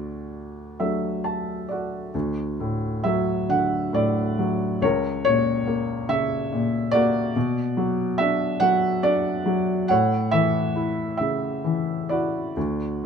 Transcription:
felt piano
Already playing: D2 F#4 D5
0.80 F#3 A3 D4 E5
1.24 A5
1.69 F#4 D5
2.14 D2
2.60 A2
3.04 F#3 E5
3.49 D3 F#5
3.93 A2 D5
4.39 F#3
4.81 C#2 A#4 C#5
5.25 A#2 C#5
5.67 A#3
6.09 C#3 E5
6.52 A#2
6.91 A#3 F#4 D5
7.36 B2
7.77 F#3
8.18 D4 E5
8.60 F#3 F#5
9.03 D4 D5
9.46 F#3
9.88 A2 C#5 F#5
10.31 E3 E5
10.76 E4
11.17 C#3 E5
11.64 E3
12.09 E4 F#4 D5
12.56 D2

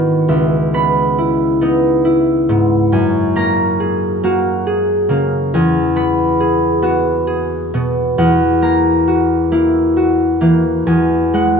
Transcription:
harp
Already playing: G#2 D#3 G#3 B3 F#4 F#5 A#5
0.28 C#2 E5
0.74 B3 B5
1.18 E4
1.61 B3 D#4
2.05 E4
2.49 G#2 B3
2.92 F#2 G#5
3.36 A#3 A#5
3.80 G#4
4.24 A#3 F#4
4.67 G#4
5.09 C#3 A#3
5.54 E2 G#5
5.96 B3 B5
6.40 G#4
6.82 B3 F#4
7.27 G#4
7.74 B2 B3
8.18 E2 F#5
8.62 A#3 A#5
9.08 F#4
9.52 A#3 E4
9.97 F#4
10.41 E3 A#3
10.87 E2 G#5
11.34 G#3 F#5

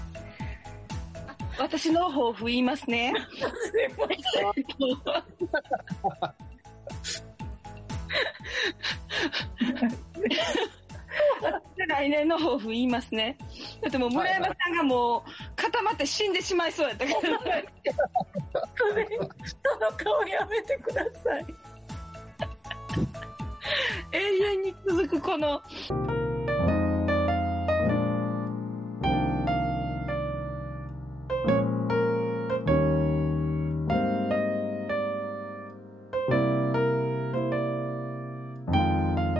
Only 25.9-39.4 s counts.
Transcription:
grand piano
Already playing: C2 G2 A#2 C3 D#3 A#3 C4 D#4 F4 G4
26.08 A#4
26.48 D5
26.59 F2
26.63 F3 G#3
26.68 D#4 D#5
27.08 D5
27.28 F5
27.68 D#5
27.80 A#2 F3
27.86 G#3 D5
27.90 D4
29.01 C2 C3 G5
29.05 D#3 F3
29.10 A#3 D4
29.47 F5
30.08 D5
31.30 C5
31.44 A#2 F3 G#3
31.48 C#4 C#5
31.90 A#4
32.50 C5
32.66 D#2 D#3 G3 C#5
32.70 C#4
33.87 G#2 G3 A#3 F5
33.93 C4
34.31 D#5
34.89 D5
36.13 C5
36.28 C3 G3 A#3 D5
36.32 E4
36.74 A#4
37.33 A#3 C4 E4 C5
37.52 D5
38.67 F2 D#3
38.73 G#3 G5
38.79 F4
39.17 F5
39.36 D#5

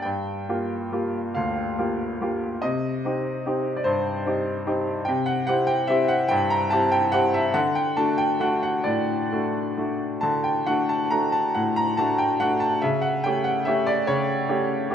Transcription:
upright piano
0.02 G2 G5
0.49 A#3 F4 G4
0.92 A#3 F4 G4
1.35 D2 F5
1.79 A#3 F4 G4
2.21 A#3 F4 G4
2.62 C3 D#5
3.05 C4 D#4 G4
3.46 C4 D#4 G4
3.76 D5
3.84 G2 C5
4.26 C4 D#4 G4
4.67 C4 D#4 G4
5.05 C3 G5
5.26 F#5
5.47 C4 E4 G4 F#5
5.67 G5
5.87 C4 E4 G4 E5
6.08 F#5
6.29 G2 G5
6.50 A#5
6.70 C4 E4 G4 A5
6.92 G5
7.12 C4 E4 G4 F#5
7.34 E5
7.54 D3 F#5
7.75 G5
7.97 A3 D4 F#4 A5
8.18 G5
8.40 A3 D4 F#4 F#5
8.63 F#5
8.84 A2 D5
9.32 A3 D4 F#4
9.77 A3 D4 F#4
10.21 D3 A5
10.44 G5
10.67 A3 D4 F#4 F#5
10.89 A5
11.10 A3 D4 F#4 A#5
11.32 A5
11.55 A2 F#5
11.76 A#5
11.97 A3 D4 F#4 A5
12.18 G5
12.40 A3 D4 F#4 F#5
12.60 A5
12.82 C#3 E5
13.02 F#5
13.24 A3 C#4 G4 G5
13.44 F#5
13.65 A3 C#4 G4 E5
13.87 D5
14.07 C#3 C#5
14.49 A3 C#4 G4
14.90 A3 C#4 G4

